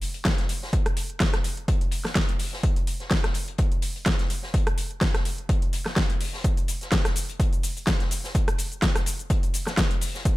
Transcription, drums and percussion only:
0.01 closed hi-hat, open hi-hat
0.14 closed hi-hat
0.25 kick, snare, closed hi-hat
0.38 snare, closed hi-hat
0.49 closed hi-hat, open hi-hat
0.63 snare
0.73 kick, closed hi-hat
0.86 cross-stick, closed hi-hat
0.96 closed hi-hat, open hi-hat
1.10 closed hi-hat
1.20 kick, snare, closed hi-hat
1.32 cross-stick, snare, closed hi-hat
1.44 closed hi-hat, open hi-hat
1.57 closed hi-hat
1.68 kick, closed hi-hat
1.81 closed hi-hat
1.91 closed hi-hat, open hi-hat
2.05 cross-stick, snare
2.15 kick, snare, closed hi-hat
2.28 closed hi-hat
2.39 open hi-hat
2.53 snare
2.63 kick, closed hi-hat
2.76 closed hi-hat
2.87 closed hi-hat, open hi-hat
3.00 snare, closed hi-hat
3.10 kick, snare, closed hi-hat
3.24 cross-stick, snare, closed hi-hat
3.34 closed hi-hat, open hi-hat
3.48 closed hi-hat
3.58 kick, closed hi-hat
3.72 closed hi-hat
3.82 closed hi-hat, open hi-hat
3.96 closed hi-hat
4.05 kick, snare, closed hi-hat
4.19 snare, closed hi-hat
4.30 closed hi-hat, open hi-hat
4.43 snare
4.54 kick, closed hi-hat
4.67 cross-stick, closed hi-hat
4.78 closed hi-hat, open hi-hat
4.91 closed hi-hat
5.01 kick, snare, closed hi-hat
5.14 cross-stick, snare, closed hi-hat
5.25 closed hi-hat, open hi-hat
5.38 closed hi-hat
5.49 kick, closed hi-hat
5.62 closed hi-hat
5.73 closed hi-hat, open hi-hat
5.86 cross-stick, snare
5.96 kick, snare, closed hi-hat
6.10 closed hi-hat
6.20 open hi-hat
6.33 snare
6.44 kick, closed hi-hat, shaker
6.57 closed hi-hat, shaker
6.68 closed hi-hat, open hi-hat, shaker
6.81 snare, closed hi-hat, shaker
6.92 kick, snare, closed hi-hat, shaker
7.05 cross-stick, snare, closed hi-hat, shaker
7.15 closed hi-hat, open hi-hat, shaker
7.29 closed hi-hat, shaker
7.40 kick, closed hi-hat, shaker
7.53 closed hi-hat, shaker
7.63 closed hi-hat, open hi-hat, shaker
7.77 closed hi-hat, shaker
7.87 kick, snare, closed hi-hat, shaker
8.00 snare, closed hi-hat
8.11 closed hi-hat, open hi-hat, shaker
8.24 snare, shaker
8.35 kick, closed hi-hat, shaker
8.48 cross-stick, closed hi-hat, shaker
8.58 closed hi-hat, open hi-hat, shaker
8.72 closed hi-hat, shaker
8.82 kick, snare, closed hi-hat, shaker
8.95 cross-stick, snare, closed hi-hat, shaker
9.06 closed hi-hat, open hi-hat, shaker
9.19 closed hi-hat, shaker
9.30 kick, closed hi-hat, shaker
9.43 closed hi-hat, shaker
9.53 closed hi-hat, open hi-hat, shaker
9.67 cross-stick, snare, shaker
9.77 kick, snare, closed hi-hat, shaker
9.91 closed hi-hat
10.01 open hi-hat, shaker
10.15 snare, shaker
10.25 kick, closed hi-hat, shaker

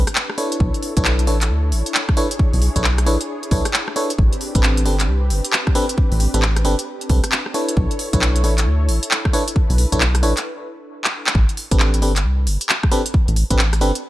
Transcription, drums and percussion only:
0.07 cross-stick, closed hi-hat
0.15 clap
0.30 cross-stick
0.38 open hi-hat
0.52 closed hi-hat
0.60 kick
0.74 closed hi-hat
0.83 open hi-hat
0.97 kick, closed hi-hat
1.05 clap
1.19 closed hi-hat
1.27 open hi-hat
1.41 clap, closed hi-hat
1.72 open hi-hat
1.86 closed hi-hat
1.95 clap
2.09 kick, cross-stick
2.17 open hi-hat
2.31 closed hi-hat
2.39 kick
2.53 open hi-hat
2.62 open hi-hat
2.76 kick, closed hi-hat
2.84 clap
2.98 cross-stick, closed hi-hat
3.06 open hi-hat
3.21 closed hi-hat
3.43 closed hi-hat
3.51 kick, open hi-hat
3.65 cross-stick, closed hi-hat
3.74 clap
3.88 cross-stick
3.96 open hi-hat
4.10 closed hi-hat
4.19 kick
4.33 closed hi-hat
4.41 open hi-hat
4.55 kick, closed hi-hat
4.63 clap
4.77 closed hi-hat
4.86 open hi-hat
5.00 clap, closed hi-hat
5.30 open hi-hat
5.45 closed hi-hat
5.53 clap
5.67 kick, cross-stick
5.75 open hi-hat
5.89 closed hi-hat
5.98 kick
6.12 open hi-hat
6.20 open hi-hat
6.34 closed hi-hat
6.42 clap
6.56 cross-stick, closed hi-hat
6.65 open hi-hat
6.79 closed hi-hat
7.01 closed hi-hat
7.09 kick, open hi-hat
7.24 cross-stick, closed hi-hat
7.32 clap
7.46 cross-stick
7.54 open hi-hat
7.69 closed hi-hat
7.77 kick
7.91 closed hi-hat
7.99 open hi-hat
8.13 kick, closed hi-hat
8.22 clap
8.36 closed hi-hat
8.44 open hi-hat
8.58 clap, closed hi-hat
8.89 open hi-hat
9.03 closed hi-hat
9.11 clap
9.25 kick, cross-stick
9.34 open hi-hat
9.48 closed hi-hat
9.56 kick
9.70 open hi-hat
9.78 open hi-hat
9.92 kick, closed hi-hat
10.01 clap
10.15 cross-stick, closed hi-hat
10.23 open hi-hat
10.37 clap, closed hi-hat
11.04 clap
11.27 clap
11.35 kick
11.49 closed hi-hat
11.57 open hi-hat
11.71 kick, closed hi-hat
11.80 clap
11.94 closed hi-hat
12.02 open hi-hat
12.16 clap, closed hi-hat
12.47 open hi-hat
12.61 closed hi-hat
12.69 clap
12.83 kick, cross-stick
12.92 open hi-hat
13.06 closed hi-hat
13.14 kick
13.28 closed hi-hat
13.36 open hi-hat
13.51 kick, closed hi-hat
13.59 clap
13.73 cross-stick, closed hi-hat
13.81 open hi-hat
13.95 closed hi-hat

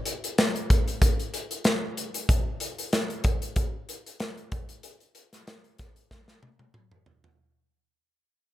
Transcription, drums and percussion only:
0.06 closed hi-hat
0.24 closed hi-hat
0.38 snare, closed hi-hat
0.56 closed hi-hat
0.70 kick, closed hi-hat
0.88 closed hi-hat
1.02 kick, closed hi-hat
1.20 closed hi-hat
1.34 closed hi-hat
1.51 closed hi-hat
1.64 snare, closed hi-hat
1.97 closed hi-hat
2.14 closed hi-hat
2.29 kick, closed hi-hat
2.60 closed hi-hat
2.79 closed hi-hat
2.93 snare, closed hi-hat
3.10 closed hi-hat
3.24 kick, closed hi-hat
3.42 closed hi-hat
3.56 kick, closed hi-hat
3.89 closed hi-hat
4.06 closed hi-hat
4.20 snare, closed hi-hat
4.37 closed hi-hat
4.52 kick, closed hi-hat
4.69 closed hi-hat
4.83 closed hi-hat
5.00 closed hi-hat
5.15 closed hi-hat
5.33 snare, closed hi-hat
5.47 snare, closed hi-hat
5.64 closed hi-hat
5.78 kick, snare, closed hi-hat
5.96 closed hi-hat
6.11 kick, snare
6.28 snare
6.43 high tom
6.59 high tom
6.74 mid tom
6.92 mid tom
7.06 floor tom
7.24 floor tom

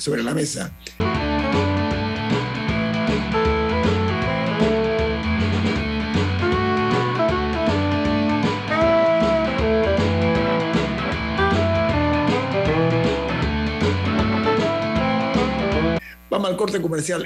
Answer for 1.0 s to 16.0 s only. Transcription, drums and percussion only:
1.01 ride
1.14 kick, ride
1.39 ride
1.52 snare, ride
1.77 ride
1.90 kick, ride
2.16 ride
2.30 snare, ride
2.55 ride
2.68 kick, ride
2.93 ride
3.07 snare, ride
3.32 ride
3.45 kick, ride
3.69 ride
3.83 snare, ride
4.08 ride
4.21 kick, ride
4.46 ride
4.59 snare, ride
4.84 ride
4.98 kick, ride
5.23 ride
5.38 snare
5.51 snare
5.64 snare
5.76 kick, ride
6.00 ride
6.13 snare, ride
6.39 snare, ride
6.52 kick, ride
6.77 ride
6.91 snare, ride
7.15 ride
7.29 kick, ride
7.53 ride
7.66 snare, ride
7.91 ride
8.05 kick, ride
8.29 ride
8.42 snare, ride
8.68 ride
8.81 kick, ride
9.06 ride
9.20 snare, ride
9.44 snare, ride
9.58 kick, ride
9.83 ride
9.97 snare, ride
10.21 ride
10.35 kick, ride
10.60 ride
10.73 snare, ride
10.98 ride
11.12 kick, ride
11.37 ride
11.50 snare, ride
11.75 kick, ride
11.89 kick, ride
12.13 ride
12.27 snare, ride
12.51 ride
12.65 kick, ride
12.90 ride
13.03 snare, ride
13.28 ride
13.42 kick, ride
13.66 ride
13.80 snare, ride
14.05 ride
14.19 kick, ride
14.43 ride
14.57 snare, ride
14.82 ride
14.96 kick, ride
15.20 ride
15.34 snare, ride
15.58 ride
15.72 kick, ride
15.96 ride

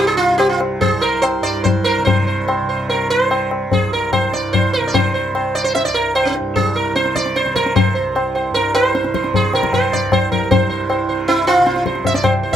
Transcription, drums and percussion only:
0.40 tabla na
0.61 tabla na
0.81 tabla tin, tabla ge
1.23 tabla na
1.65 tabla tin, tabla ge
2.07 tabla tin, tabla ge
2.48 tabla na
2.89 tabla tin
3.31 tabla na
3.51 tabla na
3.72 tabla tin, tabla ge
4.13 tabla na, tabla ge
4.33 tabla te
4.54 tabla tin, tabla ge
4.94 tabla tin, tabla ge
5.35 tabla na
5.75 tabla tin
6.16 tabla na
6.36 tabla na
6.56 tabla tin, tabla ge
6.96 tabla te
7.06 tabla te
7.16 tabla ke
7.26 tabla te
7.36 tabla te
7.46 tabla te
7.56 tabla ke
7.66 tabla te
7.76 tabla tin, tabla ge
8.16 tabla na
8.36 tabla na
8.56 tabla tin
8.75 tabla na
8.95 tabla te
9.04 tabla te
9.14 tabla ke
9.24 tabla te
9.34 tabla tin, tabla ge
9.54 tabla na
9.63 tabla ke
9.73 tabla na, tabla ge
9.93 tabla ge
10.12 tabla na, tabla ge
10.32 tabla ge
10.51 tabla tin, tabla ge
10.90 tabla na
11.28 tabla tin
11.47 tabla na
11.67 tabla te
11.76 tabla te
11.86 tabla ke
11.95 tabla te
12.05 tabla tin, tabla ge
12.14 tabla te
12.24 tabla na, tabla ge

